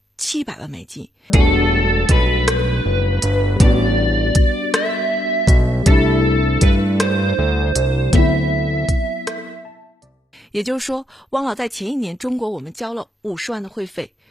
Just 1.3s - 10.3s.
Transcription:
<<
  \new Staff \with { instrumentName = "Lead electric guitar" } { \time 6/8 \key e \minor \tempo 4. = 53 a'4 b'2 | d''4. e''4 r8 | a'4 b'8 c''4. | e''2~ e''8 r8 | }
  \new Staff \with { instrumentName = "Tine electric piano" } { \time 6/8 \key e \minor r2. | r2. | r2. | r2 a''8 d''8 | }
  \new Staff \with { instrumentName = "Tine electric piano" } { \time 6/8 \key e \minor <g a d' fis'>2. | <g b d' fis'>2. | <g a d' e'>2. | <fis b c' e'>2. | }
  \new Staff \with { instrumentName = "Analog synth bass" } { \clef bass \time 6/8 \key e \minor e,,4 b,,4 fis,,8 g,,8 | a,,4 b,,8 r4 b,,8 | c,4 g,4 d,8 c,8 | d,4 c,8 r4 c,8 | }
  \new DrumStaff \with { instrumentName = "Drums" } \drummode { \time 6/8 <hh bd>4 <hh bd>8 <hh ss>4 hh8 | <hh bd>4 <hh bd>8 <hh ss>4 <hh bd>8 | <hh bd>4 <hh bd>8 <hh ss>4 hh8 | <hh bd>4 <hh bd>8 <hh ss>4 hh8 | }
>>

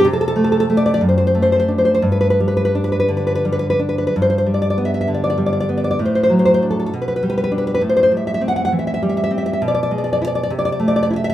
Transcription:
\new Staff \with { instrumentName = "Nylon-string guitar" } { \time 6/8 \key g \major \tempo 4. = 65 << { r32 a'32 a'32 a'32 r32 a'32 a'32 a'32 r32 d''32 d''32 d''32 r32 c''32 c''32 c''32 r32 c''32 c''32 c''32 r32 c''32 c''32 c''32 | r32 b'32 b'32 b'32 r32 b'32 b'32 b'32 r32 b'32 b'32 b'32 r32 b'32 b'32 b'32 r32 b'32 b'32 b'32 r32 b'32 b'32 b'32 | r32 c''32 c''32 c''32 r32 d''32 d''32 d''32 r32 e''32 e''32 e''32 r32 d''32 d''32 d''32 r32 d''32 d''32 d''32 r32 d''32 d''32 d''32 | r32 c''32 c''32 c''32 r32 c''32 c''32 c''32 r32 a'32 a'32 a'32 r32 b'32 b'32 b'32 r32 b'32 b'32 b'32 r32 b'32 b'32 b'32 |
r32 c''32 c''32 c''32 r32 e''32 e''32 e''32 r32 fis''32 fis''32 fis''32 r32 e''32 e''32 e''32 r32 e''32 e''32 e''32 r32 e''32 e''32 e''32 | r32 d''32 d''32 d''32 r32 d''32 d''32 d''32 r32 d''32 d''32 d''32 r32 d''32 d''32 d''32 r32 d''32 d''32 d''32 r32 e''32 e''32 e''32 | } \\ { c8 a8 a8 fis,8 a8 d'8 | g,8 g8 d'8 d8 g8 d'8 | g,8 g8 b8 d8 g8 b8 | a,8 fis8 d'8 b,8 g8 d'8 |
a,8 g8 c'8 e8 g8 c'8 | b,8 gis8 e'8 c8 a8 e'8 | } >> }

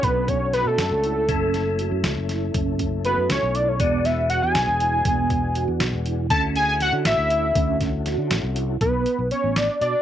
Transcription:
<<
  \new Staff \with { instrumentName = "Analog synth lead" } { \time 5/8 \key b \dorian \tempo 4 = 120 b'8 cis''8 b'16 a'4~ a'16~ | a'4~ a'16 r4 r16 | r4 b'8 cis''8 d''16 cis''16 | d''8 e''8 fis''16 gis''4~ gis''16~ |
gis''4~ gis''16 r4 r16 | a''8 gis''16 gis''16 fis''8 e''4~ | e''8 r2 | b'4 cis''8 d''8 d''8 | }
  \new Staff \with { instrumentName = "Tonewheel organ" } { \time 5/8 \key b \dorian <cis' d' fis' a'>2~ <cis' d' fis' a'>8 | <a cis' e' a'>2~ <a cis' e' a'>8~ | <a cis' e' a'>2~ <a cis' e' a'>8 | <b d' fis' gis'>2~ <b d' fis' gis'>8~ |
<b d' fis' gis'>2~ <b d' fis' gis'>8 | <cis' e' fis' a'>2~ <cis' e' fis' a'>8~ | <cis' e' fis' a'>2~ <cis' e' fis' a'>8 | r2 r8 | }
  \new Staff \with { instrumentName = "Vibraphone" } { \time 5/8 \key b \dorian b4 fis'4 e'8 | cis'4 fis'4 e'8 | cis'4 fis'4 e'8 | b4 fis'4 e'8 |
b4 fis'4 e'8 | cis'4 fis'4 e'8 | cis'4 fis'4 e'8 | b4 b4 fis'8 | }
  \new Staff \with { instrumentName = "Fretless electric bass" } { \clef bass \time 5/8 \key b \dorian b,,4~ b,,16 b,16 fis,16 cis,8. | fis,,4~ fis,,16 fis,16 cis,16 fis,,8. | fis,,4~ fis,,16 fis,16 cis,16 b,,8. | e,,4~ e,,16 e,16 b,,16 e,,8. |
e,,4~ e,,16 e,16 b,,16 e,,8. | d,4~ d,16 d16 a,,16 d,8. | d,4~ d,16 d16 a,,16 bis,,8. | b,,8 r16 b,,16 r16 a,,8 r16 b,16 r16 | }
  \new DrumStaff \with { instrumentName = "Drums" } \drummode { \time 5/8 <hh bd>8 <hh bd>8 <hh sn>8 <hh sn>8 hh8 | <hh bd>8 <hh sn>8 hh8 <hh sn>8 <hh sn>8 | <hh bd>8 <hh bd>8 hh8 <hh sn>8 hh8 | <hh bd>8 <hh sn>8 hh8 <hh sn>8 hh8 |
<hh bd>8 <hh bd>8 hh8 <hh sn>8 hh8 | <hh bd>8 hh8 <hh sn>8 <hh sn>8 hh8 | <hh bd>8 <hh bd sn>8 <hh sn>8 <hh sn>8 hh8 | <hh bd>8 hh8 hh8 <hh sn>8 hh8 | }
>>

